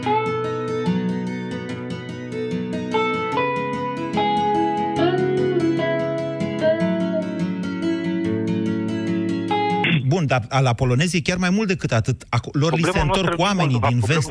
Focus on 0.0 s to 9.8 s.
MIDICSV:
0, 0, Header, 1, 3, 480
1, 0, Start_track
1, 0, Key_signature, 4, "minor"
1, 0, Tempo, 819784
1, 23, Time_signature, 4, 2, 24, 8
1, 5761, End_track
2, 0, Start_track
2, 0, Title_t, "Clean electric guitar"
2, 0, Program_c, 0, 27
2, 37, Note_on_c, 0, 69, 80
2, 487, Note_off_c, 0, 69, 0
2, 1723, Note_on_c, 0, 69, 100
2, 1937, Note_off_c, 0, 69, 0
2, 1973, Note_on_c, 0, 71, 95
2, 2415, Note_off_c, 0, 71, 0
2, 2443, Note_on_c, 0, 68, 100
2, 2921, Note_on_c, 0, 66, 97
2, 2927, Note_off_c, 0, 68, 0
2, 3272, Note_off_c, 0, 66, 0
2, 3272, Note_on_c, 0, 64, 97
2, 3388, Note_off_c, 0, 64, 0
2, 3390, Note_on_c, 0, 64, 81
2, 3866, Note_off_c, 0, 64, 0
2, 3873, Note_on_c, 0, 64, 75
2, 4183, Note_off_c, 0, 64, 0
2, 4183, Note_on_c, 0, 63, 75
2, 4325, Note_off_c, 0, 63, 0
2, 5567, Note_on_c, 0, 68, 94
2, 5761, Note_off_c, 0, 68, 0
2, 5761, End_track
3, 0, Start_track
3, 0, Title_t, "Steel-string acoustic guitar"
3, 0, Program_c, 1, 25
3, 0, Note_on_c, 1, 59, 69
3, 0, Note_on_c, 1, 63, 57
3, 15, Note_on_c, 1, 47, 81
3, 149, Note_off_c, 1, 59, 0
3, 152, Note_on_c, 1, 59, 68
3, 255, Note_off_c, 1, 63, 0
3, 258, Note_on_c, 1, 63, 60
3, 397, Note_on_c, 1, 69, 74
3, 503, Note_on_c, 1, 54, 69
3, 629, Note_off_c, 1, 63, 0
3, 636, Note_on_c, 1, 63, 62
3, 734, Note_off_c, 1, 69, 0
3, 741, Note_on_c, 1, 69, 66
3, 882, Note_off_c, 1, 59, 0
3, 885, Note_on_c, 1, 59, 60
3, 979, Note_off_c, 1, 47, 0
3, 990, Note_on_c, 1, 47, 73
3, 1111, Note_off_c, 1, 59, 0
3, 1114, Note_on_c, 1, 59, 70
3, 1215, Note_off_c, 1, 63, 0
3, 1222, Note_on_c, 1, 63, 60
3, 1350, Note_off_c, 1, 69, 0
3, 1357, Note_on_c, 1, 69, 67
3, 1463, Note_off_c, 1, 54, 0
3, 1470, Note_on_c, 1, 54, 65
3, 1589, Note_off_c, 1, 63, 0
3, 1596, Note_on_c, 1, 63, 62
3, 1699, Note_off_c, 1, 69, 0
3, 1706, Note_on_c, 1, 69, 79
3, 1834, Note_off_c, 1, 59, 0
3, 1836, Note_on_c, 1, 59, 60
3, 1943, Note_on_c, 1, 49, 80
3, 1997, Note_off_c, 1, 63, 0
3, 1998, Note_off_c, 1, 69, 0
3, 1999, Note_off_c, 1, 54, 0
3, 2000, Note_off_c, 1, 47, 0
3, 2084, Note_on_c, 1, 56, 61
3, 2182, Note_off_c, 1, 59, 0
3, 2184, Note_on_c, 1, 59, 58
3, 2323, Note_on_c, 1, 64, 70
3, 2413, Note_off_c, 1, 56, 0
3, 2420, Note_on_c, 1, 56, 71
3, 2550, Note_off_c, 1, 59, 0
3, 2557, Note_on_c, 1, 59, 65
3, 2659, Note_off_c, 1, 64, 0
3, 2661, Note_on_c, 1, 64, 62
3, 2787, Note_off_c, 1, 56, 0
3, 2794, Note_on_c, 1, 56, 57
3, 2898, Note_off_c, 1, 49, 0
3, 2905, Note_on_c, 1, 49, 79
3, 3025, Note_off_c, 1, 56, 0
3, 3032, Note_on_c, 1, 56, 62
3, 3138, Note_off_c, 1, 59, 0
3, 3145, Note_on_c, 1, 59, 64
3, 3275, Note_off_c, 1, 64, 0
3, 3277, Note_on_c, 1, 64, 73
3, 3372, Note_off_c, 1, 56, 0
3, 3379, Note_on_c, 1, 56, 66
3, 3502, Note_off_c, 1, 59, 0
3, 3509, Note_on_c, 1, 59, 56
3, 3616, Note_off_c, 1, 64, 0
3, 3619, Note_on_c, 1, 64, 71
3, 3741, Note_off_c, 1, 56, 0
3, 3748, Note_on_c, 1, 56, 69
3, 3856, Note_on_c, 1, 45, 74
3, 3913, Note_off_c, 1, 56, 0
3, 3914, Note_off_c, 1, 59, 0
3, 3917, Note_off_c, 1, 49, 0
3, 3982, Note_on_c, 1, 54, 69
3, 3999, Note_off_c, 1, 64, 0
3, 4099, Note_on_c, 1, 61, 58
3, 4228, Note_on_c, 1, 64, 68
3, 4322, Note_off_c, 1, 54, 0
3, 4329, Note_on_c, 1, 54, 70
3, 4461, Note_off_c, 1, 61, 0
3, 4468, Note_on_c, 1, 61, 63
3, 4578, Note_off_c, 1, 64, 0
3, 4580, Note_on_c, 1, 64, 72
3, 4702, Note_off_c, 1, 54, 0
3, 4709, Note_on_c, 1, 54, 53
3, 4821, Note_off_c, 1, 45, 0
3, 4827, Note_on_c, 1, 45, 73
3, 4953, Note_off_c, 1, 54, 0
3, 4961, Note_on_c, 1, 54, 66
3, 5061, Note_off_c, 1, 61, 0
3, 5069, Note_on_c, 1, 61, 58
3, 5199, Note_off_c, 1, 64, 0
3, 5201, Note_on_c, 1, 64, 76
3, 5303, Note_off_c, 1, 54, 0
3, 5310, Note_on_c, 1, 54, 66
3, 5431, Note_off_c, 1, 61, 0
3, 5438, Note_on_c, 1, 61, 65
3, 5549, Note_off_c, 1, 64, 0
3, 5551, Note_on_c, 1, 64, 70
3, 5672, Note_off_c, 1, 54, 0
3, 5679, Note_on_c, 1, 54, 67
3, 5761, Note_off_c, 1, 45, 0
3, 5761, Note_off_c, 1, 54, 0
3, 5761, Note_off_c, 1, 61, 0
3, 5761, Note_off_c, 1, 64, 0
3, 5761, End_track
0, 0, End_of_file